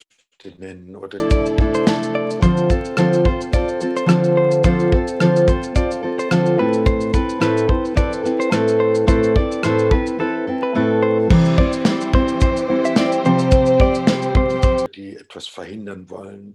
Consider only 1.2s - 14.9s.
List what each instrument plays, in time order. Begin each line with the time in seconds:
Already playing: string section C3 F3 E4 A4 D5, steel-string acoustic guitar A3 D4 E4 A4, clean electric guitar D5
1.31 clean electric guitar D5, kick, shaker
1.46 shaker
1.58 steel-string acoustic guitar A3 D4 E4 A4, kick
1.74 clean electric guitar C5, shaker
1.87 steel-string acoustic guitar A3 D4 E4 A4, snare, shaker
2.03 shaker
2.15 clean electric guitar D5
2.30 shaker
2.42 steel-string acoustic guitar D3 F3 C4 F4 A4 C5, clean electric guitar C5, kick, shaker
2.57 shaker
2.70 steel-string acoustic guitar C4 F4 A4 C5, clean electric guitar A4, kick, shaker
2.85 shaker
2.97 steel-string acoustic guitar D3 F3 C4 F4 A4 C5, clean electric guitar A4, cross-stick, shaker
3.13 shaker
3.25 steel-string acoustic guitar C4 F4 A4 C5, clean electric guitar C5, kick
3.41 shaker
3.53 steel-string acoustic guitar C4 F4 A4 C5, clean electric guitar D5, kick, shaker
3.68 shaker
3.81 steel-string acoustic guitar C4 F4 A4 C5, shaker
3.97 clean electric guitar C5, shaker
4.06 steel-string acoustic guitar D3 F3 C4 F4 A4 C5, cross-stick, shaker
4.24 shaker
4.37 clean electric guitar C5
4.51 shaker
4.64 steel-string acoustic guitar D3 F3 C4 F4 A4 C5, clean electric guitar C5, kick, shaker
4.79 shaker
4.92 steel-string acoustic guitar C4 F4 A4 C5, clean electric guitar A4, kick
5.07 shaker
5.20 steel-string acoustic guitar D3 F3 C4 F4 A4 C5, clean electric guitar A4, cross-stick, shaker
5.36 shaker
5.48 steel-string acoustic guitar C4 F4 A4 C5, clean electric guitar C5, kick, shaker
5.63 shaker
5.74 steel-string acoustic guitar C4 F4 A4 C5, clean electric guitar D5, kick, shaker
5.91 shaker
6.02 steel-string acoustic guitar C4 F4 A4 C5
6.19 clean electric guitar C5, shaker
6.31 steel-string acoustic guitar D3 F3 C4 F4 A4 C5, cross-stick, shaker
6.46 shaker
6.59 steel-string acoustic guitar A2 A3 C4 E4 A4 B4, clean electric guitar B4
6.73 shaker
6.86 clean electric guitar C5, kick, shaker
7.01 shaker
7.13 steel-string acoustic guitar C4 E4 A4 B4, clean electric guitar B4, kick, shaker
7.29 shaker
7.40 steel-string acoustic guitar A2 A3 C4 E4 A4 B4, clean electric guitar B4, cross-stick, shaker
7.58 shaker
7.67 steel-string acoustic guitar C4 E4 A4 B4, clean electric guitar C5, kick
7.85 shaker
7.95 steel-string acoustic guitar C4 E4 A4 B4, clean electric guitar D5, kick, shaker
8.13 shaker
8.23 steel-string acoustic guitar C4 E4 A4 B4, cross-stick, shaker
8.40 clean electric guitar C5, shaker
8.51 steel-string acoustic guitar A2 A3 C4 E4 A4 B4, cross-stick, shaker
8.68 shaker
8.80 clean electric guitar C5
8.95 shaker
9.07 steel-string acoustic guitar A2 A3 C4 E4 A4 B4, clean electric guitar C5, kick, shaker
9.23 shaker
9.36 steel-string acoustic guitar C4 E4 A4 B4, clean electric guitar D5, kick
9.52 shaker
9.63 steel-string acoustic guitar A2 A3 C4 E4 A4 B4, clean electric guitar C5, cross-stick, shaker
9.79 shaker
9.91 steel-string acoustic guitar C4 E4 A4 B4, clean electric guitar B4, kick
10.07 shaker
10.19 steel-string acoustic guitar C4 E4 A4 B4, clean electric guitar A4
10.47 steel-string acoustic guitar C4 E4 A4 B4
10.63 clean electric guitar B4
10.74 steel-string acoustic guitar A2 A3 C4 E4 A4 B4
11.02 clean electric guitar C5
11.29 steel-string acoustic guitar C3 E3 G3 C4 E4 C5, string section E3 C4 G4 C5, kick, crash
11.45 shaker
11.58 steel-string acoustic guitar G3 C4 E4 C5, clean electric guitar D5, kick
11.73 shaker
11.85 steel-string acoustic guitar G3 C4 E4 C5, snare, shaker
12.01 shaker
12.13 steel-string acoustic guitar G3 C4 E4 C5, clean electric guitar C5, kick
12.28 shaker
12.41 clean electric guitar C5, kick, shaker
12.57 shaker
12.68 steel-string acoustic guitar G3 C4 E4 C5
12.85 clean electric guitar E5, shaker
12.96 steel-string acoustic guitar G3 C4 E4 C5, clean electric guitar D5, snare, shaker
13.12 shaker
13.25 string section C3 F3, steel-string acoustic guitar C3 F3 G3 C4 G4 C5, clean electric guitar C5, shaker
13.39 shaker
13.52 kick, shaker
13.66 shaker
13.80 steel-string acoustic guitar G3 C4 G4 C5, clean electric guitar D5, kick
13.95 shaker
14.07 steel-string acoustic guitar G3 C4 G4 C5, snare, shaker
14.22 shaker
14.35 steel-string acoustic guitar G3 C4 G4 C5, clean electric guitar C5, kick
14.50 shaker
14.62 clean electric guitar C5, kick, shaker
14.78 shaker